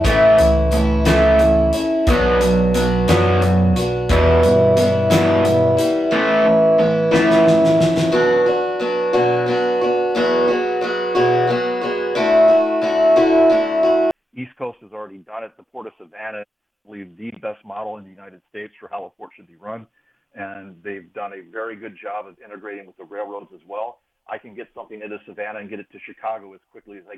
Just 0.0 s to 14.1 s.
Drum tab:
HH |x-x-x-x-x-x-|x-x-x-x-x-x-|x-x-x-x-x-x-|------------|
SD |------o-----|------o-----|------o-----|------oooooo|
BD |o-----------|o-----------|o-----------|------------|

HH |------------|------------|------------|
SD |------------|------------|------------|
BD |------------|------------|------------|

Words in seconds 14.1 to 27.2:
East Coast has already done it. The Port of Savannah, I believe, the best model in the United States for how a port should be run. And they've done a very good job of integrating with the railroads as well. I can get something into Savannah and get it to Chicago as quickly as I